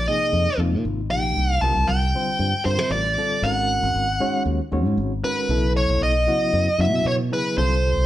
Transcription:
0.08 reed electric piano C3 F3 A#3 D#4 G#4, lead electric guitar D#5
0.33 fingered electric bass F2
0.58 fingered electric bass F2, reed electric piano C3 F3 A#3 D#4 F4
0.72 fingered electric bass A#2
0.85 fingered electric bass G#1
1.10 fingered electric bass A#1, reed electric piano C3 F3 A#3 D#4 G4, lead electric guitar G5
1.37 fingered electric bass C2
1.53 lead electric guitar F5
1.61 fingered electric bass C2, reed electric piano D3 G3 C4 F4 A#4, lead electric guitar A5
1.76 fingered electric bass C2
1.87 fingered electric bass C2, lead electric guitar G5
2.14 reed electric piano D3 G3 C4 F4 C5
2.39 fingered electric bass G2
2.65 fingered electric bass G2, reed electric piano D3 G3 C4 F4 A#4, lead electric guitar C5
2.79 fingered electric bass C3
2.90 fingered electric bass A1, lead electric guitar D5
3.17 reed electric piano D3 G3 C4 F4 A4
3.42 fingered electric bass G#1, reed electric piano D#3 G#3 C#4 F#4 A#4, lead electric guitar F#5
3.83 fingered electric bass G#1
3.94 fingered electric bass G#1
4.20 reed electric piano D#3 G#3 C#4 F#4 C#5
4.46 fingered electric bass D#2
4.72 fingered electric bass D#2, reed electric piano D#3 G#3 C#4 F#4 C#5
4.85 fingered electric bass G#2
4.97 fingered electric bass G#1
5.24 reed electric piano D#3 G#3 C#4 F#4 A#4, lead electric guitar B4
5.49 fingered electric bass B1, reed electric piano C#3 F#3 B3 E4 A4
5.77 lead electric guitar C#5
5.89 fingered electric bass B1
6.01 fingered electric bass B1, lead electric guitar D#5
6.27 reed electric piano C#3 F#3 B3 E4 F#4
6.53 fingered electric bass F#2
6.78 fingered electric bass F#2, reed electric piano C#3 F#3 B3 E4 F#4, lead electric guitar E5
6.92 fingered electric bass B2
7.05 fingered electric bass B2, lead electric guitar C#5
7.30 reed electric piano C#3 F#3 B3 E4 G#4, lead electric guitar B4
7.57 fingered electric bass C2, reed electric piano D3 G3 C4 F4 A4, lead electric guitar C5
7.97 fingered electric bass C2

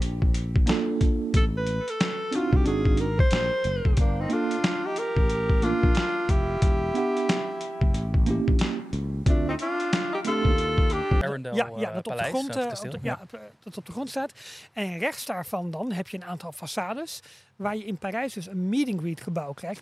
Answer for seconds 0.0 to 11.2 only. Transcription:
Already playing: fretless electric bass A#1, alto saxophone G4
0.02 closed hi-hat
0.22 kick
0.34 closed hi-hat
0.56 kick
0.66 tine electric piano A#3 D4 F4 A4, snare, closed hi-hat
1.01 kick, closed hi-hat
1.34 fretless electric bass A1, alto saxophone A4, kick, closed hi-hat
1.57 alto saxophone B4
1.67 closed hi-hat
1.88 alto saxophone A4, closed hi-hat
2.00 snare, closed hi-hat
2.31 tine electric piano C4 D4 D#4 F#4, alto saxophone F4, closed hi-hat
2.52 fretless electric bass C2, alto saxophone G4, kick
2.64 fretless electric bass G#1, tine electric piano C4 D4 D#4 F#4, alto saxophone G#4, closed hi-hat
2.85 kick
2.97 alto saxophone A#4, closed hi-hat
3.19 alto saxophone C5, kick
3.31 fretless electric bass A#1, snare, closed hi-hat
3.64 fretless electric bass F#1, closed hi-hat
3.85 fretless electric bass F1, kick
3.97 fretless electric bass G1, tenor saxophone A#3, alto saxophone D4, kick, closed hi-hat
4.20 tenor saxophone C4, alto saxophone D#4
4.29 tine electric piano A#3 D4 F4, alto saxophone F4, closed hi-hat
4.34 tenor saxophone D4, tine electric piano A4
4.51 closed hi-hat
4.64 snare, closed hi-hat
4.86 tenor saxophone D#4, alto saxophone G4
4.96 tenor saxophone G4, alto saxophone A#4, closed hi-hat
5.17 fretless electric bass A1, kick
5.30 closed hi-hat
5.50 kick
5.62 tine electric piano A#3 D4 F4 A#4, tenor saxophone D4, alto saxophone F4, closed hi-hat
5.83 fretless electric bass A#1, kick
5.95 snare, closed hi-hat
6.29 fretless electric bass F1, tenor saxophone E4, alto saxophone G4, kick, closed hi-hat
6.62 fretless electric bass E1, kick, closed hi-hat
6.94 tine electric piano B3 D4 F#5, closed hi-hat
6.99 tine electric piano G4
7.17 closed hi-hat
7.29 snare, closed hi-hat
7.61 closed hi-hat
7.81 fretless electric bass F#1, kick
7.94 fretless electric bass A1, closed hi-hat
8.14 kick
8.26 tine electric piano A#3 C#4 E4, closed hi-hat
8.30 tine electric piano G4
8.48 fretless electric bass A#1, kick
8.59 snare, closed hi-hat
8.93 fretless electric bass C#2, closed hi-hat
9.26 fretless electric bass D2, tine electric piano A3 C4 D4, tenor saxophone A3, alto saxophone D4, kick, closed hi-hat
9.30 tine electric piano F4
9.48 tenor saxophone C4, alto saxophone D#4
9.59 tenor saxophone D4, alto saxophone F4, closed hi-hat
9.80 closed hi-hat
9.93 snare, closed hi-hat
10.13 tenor saxophone D#4, alto saxophone G4
10.25 tine electric piano A3 C4 D4, tenor saxophone F4, alto saxophone A4, closed hi-hat
10.29 tine electric piano G4
10.45 fretless electric bass D#2, kick
10.58 closed hi-hat
10.78 kick
10.90 tenor saxophone D4, alto saxophone G4, closed hi-hat
11.11 fretless electric bass F2, kick

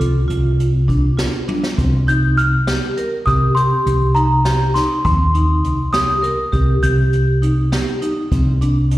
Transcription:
Already playing: celesta D6
0.00 fretless electric bass C2, vibraphone F4, closed hi-hat
0.28 fretless electric bass C2, vibraphone F4, closed hi-hat
0.60 closed hi-hat
0.88 vibraphone D4, kick, closed hi-hat
1.18 vibraphone F4, snare, closed hi-hat
1.48 vibraphone D4, high tom
1.64 snare
1.77 fretless electric bass C2, vibraphone C4, kick, closed hi-hat
2.07 vibraphone D#4, celesta G6, closed hi-hat
2.38 celesta F6, closed hi-hat
2.67 vibraphone G4, snare, closed hi-hat
2.97 vibraphone A#4, closed hi-hat
3.26 fretless electric bass C3, vibraphone G4, celesta D#6, kick, closed hi-hat
3.55 vibraphone G4, celesta C6, closed hi-hat
3.86 fretless electric bass C2, closed hi-hat
4.15 vibraphone D#4, celesta A#5, closed hi-hat
4.45 vibraphone G4, snare, closed hi-hat
4.74 vibraphone D#4, celesta C6, snare, closed hi-hat
5.05 fretless electric bass D#2, vibraphone C4, celesta C6, kick, closed hi-hat
5.34 vibraphone D#4, closed hi-hat
5.64 fretless electric bass C2, closed hi-hat
5.93 vibraphone G4, celesta D#6, snare, closed hi-hat
6.23 vibraphone A#4, closed hi-hat
6.52 fretless electric bass C2, vibraphone G4, kick, closed hi-hat
6.83 fretless electric bass C2, vibraphone G4, celesta G6, closed hi-hat
7.13 closed hi-hat
7.42 vibraphone D#4, closed hi-hat
7.72 vibraphone G4, snare, closed hi-hat
8.02 vibraphone D#4, closed hi-hat
8.32 fretless electric bass C2, vibraphone C4, kick, closed hi-hat
8.61 vibraphone D4, closed hi-hat
8.91 closed hi-hat

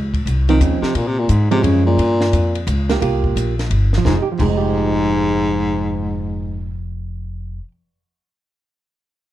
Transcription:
Already playing: upright bass C#2
0.14 kick, ride
0.26 upright bass C2, kick, hi-hat pedal, ride
0.49 baritone saxophone D#3, hollow-body jazz guitar F3 C4 D#4, ride
0.60 upright bass D#2, baritone saxophone C#3, kick, hi-hat pedal, ride
0.82 baritone saxophone C3, muted upright bass stroke, snare
0.95 upright bass A#2, baritone saxophone A#2, kick, ride
1.07 baritone saxophone C3
1.19 baritone saxophone A#2
1.29 upright bass G#2, baritone saxophone G#2, kick, hi-hat pedal, ride
1.51 baritone saxophone C3, hollow-body jazz guitar F3 G#3 C#4, ride
1.63 upright bass F#2, baritone saxophone C#3, kick, ride
1.86 baritone saxophone A#2
1.98 upright bass G2, kick, ride
2.21 snare
2.33 upright bass F2, kick, hi-hat pedal, ride
2.55 ride
2.67 upright bass C#2, kick, hi-hat pedal, ride
2.89 hollow-body jazz guitar A#3 F4 G4, snare, ride
3.01 upright bass C2, hollow-body jazz guitar A#3 F4 G4, kick, ride
3.24 kick
3.36 upright bass A#1, kick, hi-hat pedal, ride
3.59 snare, ride
3.70 upright bass G1, kick, ride
3.93 snare
3.98 hollow-body jazz guitar F3
4.05 upright bass F1, baritone saxophone G#2, hollow-body jazz guitar G#3, kick, snare
4.15 hollow-body jazz guitar D#4
4.22 hollow-body jazz guitar G4
4.32 hollow-body jazz guitar F3
4.39 upright bass F1, baritone saxophone G#2, hollow-body jazz guitar G#3, kick, crash
4.50 hollow-body jazz guitar D#4
4.57 hollow-body jazz guitar G4

